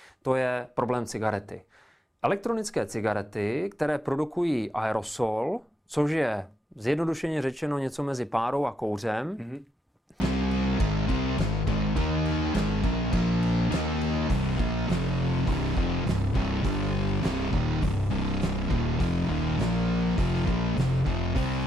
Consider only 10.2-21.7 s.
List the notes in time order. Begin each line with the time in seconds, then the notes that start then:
10.20 C2 C3 G3 C4, snare, crash
10.51 crash
10.78 G#1 G#2 D#3 G#3, kick, crash
11.07 C2 C3 G3 C4, kick, crash
11.38 G#1 G#2 D#3, snare, crash
11.67 G#1 G#2 D#3 G#3, kick, crash
11.96 D#2 D#3 A#3 D#4, kick, crash
12.25 crash
12.53 G#1 G#2 D#3 G#3, snare, crash
12.82 A#1 A#2 F3 A#3, kick, crash
13.12 A#1 A#2 F3 A#3, kick, crash
13.43 crash
13.69 D#2 D#3 A#3 D#4, crash
13.74 snare
14.01 crash
14.29 C1 C2 G2 C3, kick, open hi-hat
14.58 A#1 A#2 F3 A#3, kick
14.87 F1 F2 C3 F3, open hi-hat
14.91 snare
15.45 C1 C2 G2 C3, kick, open hi-hat
15.75 F1 F2 C3 F3, kick
16.05 C1 C2 G2, open hi-hat
16.09 snare
16.33 C1 C2 G2 C3, kick
16.63 G1 G2 D3 G3, kick, open hi-hat
17.22 C1 C2 G2 C3, snare, open hi-hat
17.52 D#1 D#2 A#2 D#3, kick
17.82 C1 C2 G2, kick, open hi-hat
18.10 C1 C2 G2 C3
18.41 snare, open hi-hat
18.69 D#1 D#2 A#2 D#3, kick
18.98 F1 F2 C3 F3, kick, open hi-hat
19.28 D#1 D#2 A#2 D#3
19.58 A#1 A#2 F3 A#3, snare, open hi-hat
20.16 F1 F2 C3 F3, kick, open hi-hat
20.36 snare
20.45 A#1 A#2 F3 A#3, kick
20.74 F1 F2 C3, open hi-hat
20.79 snare
21.06 F1 F2 C3 F3, kick
21.35 C2 C3 G3 C4, kick, open hi-hat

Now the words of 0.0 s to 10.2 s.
to je problém cigarety. elektronické cigarety, které produkují aerosol, což je zjednodušeně řečeno něco mezi párou a kouřem, mm-hmm.